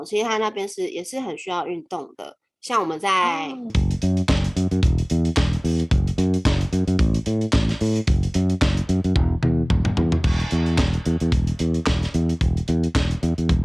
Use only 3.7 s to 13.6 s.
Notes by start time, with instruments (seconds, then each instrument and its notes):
3.75 fingered electric bass F#1, kick, closed hi-hat
3.91 closed hi-hat
4.02 fingered electric bass F#2, closed hi-hat
4.17 closed hi-hat
4.29 fingered electric bass F#1, kick, snare, clap
4.44 closed hi-hat
4.56 fingered electric bass F#2, closed hi-hat
4.71 fingered electric bass F#2, closed hi-hat
4.83 fingered electric bass E1, kick, closed hi-hat
4.98 closed hi-hat
5.10 fingered electric bass E2, closed hi-hat
5.25 closed hi-hat
5.37 fingered electric bass E1, kick, snare, clap
5.53 closed hi-hat
5.64 fingered electric bass E2, open hi-hat
5.80 closed hi-hat
5.91 fingered electric bass F#1, kick, closed hi-hat
6.08 closed hi-hat
6.18 fingered electric bass F#2, closed hi-hat
6.34 closed hi-hat
6.45 fingered electric bass F#1, kick, snare, clap
6.61 closed hi-hat
6.73 fingered electric bass F#2, closed hi-hat
6.88 fingered electric bass F#2, closed hi-hat
6.99 fingered electric bass A1, kick, closed hi-hat
7.14 closed hi-hat
7.26 fingered electric bass A2, closed hi-hat
7.41 closed hi-hat
7.53 fingered electric bass A1, kick, snare, clap
7.69 snare, closed hi-hat
7.81 fingered electric bass A2, open hi-hat
7.96 closed hi-hat
8.07 fingered electric bass F#1, kick, closed hi-hat
8.23 closed hi-hat
8.34 fingered electric bass F#2, closed hi-hat
8.49 closed hi-hat
8.61 fingered electric bass F#1, kick, snare, clap
8.77 closed hi-hat
8.89 fingered electric bass F#2, closed hi-hat
9.04 fingered electric bass F#2, closed hi-hat
9.16 fingered electric bass E1, kick, high tom
9.43 fingered electric bass E2, mid tom
9.70 fingered electric bass E1, kick, mid tom
9.85 mid tom
9.97 fingered electric bass E2, floor tom
10.12 floor tom
10.24 fingered electric bass E1, kick, crash
10.40 closed hi-hat
10.51 fingered electric bass E2, closed hi-hat
10.66 closed hi-hat
10.78 fingered electric bass E1, kick, snare, clap
10.93 closed hi-hat
11.05 fingered electric bass E2, closed hi-hat
11.20 fingered electric bass E2, closed hi-hat
11.32 fingered electric bass E1, kick, closed hi-hat
11.47 closed hi-hat
11.59 fingered electric bass E2, closed hi-hat
11.74 closed hi-hat
11.86 fingered electric bass E1, kick, snare, clap
12.03 snare, closed hi-hat
12.14 fingered electric bass E2, closed hi-hat
12.29 closed hi-hat
12.41 fingered electric bass E1, kick, closed hi-hat
12.57 closed hi-hat
12.68 fingered electric bass E2, closed hi-hat
12.83 closed hi-hat
12.95 fingered electric bass E1, kick, snare, clap
13.11 closed hi-hat
13.23 fingered electric bass E2, closed hi-hat
13.38 fingered electric bass E2, closed hi-hat
13.49 fingered electric bass E1, kick, closed hi-hat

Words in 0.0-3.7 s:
其实它那边是也是很需要运动的，像我们在